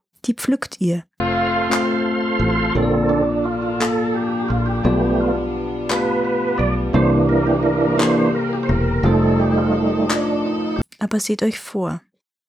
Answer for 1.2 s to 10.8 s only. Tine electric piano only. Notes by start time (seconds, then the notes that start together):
Already playing: A3 C4 F4 C5
1.70 A3 C4 F4 C5
2.75 A#2 A#3 F4 A4 C#5
2.83 D5
3.80 A#3 F4 A4 F5
4.84 B2 B3 F4 G4 D5
5.90 A3 F4 G4 F5
5.96 B3
6.94 C3 A#3 E4 G4 C5
7.99 A#3 E4 G4 A4
9.05 A3 D#4 F4 C5
10.10 A3 D#4 F4 D#5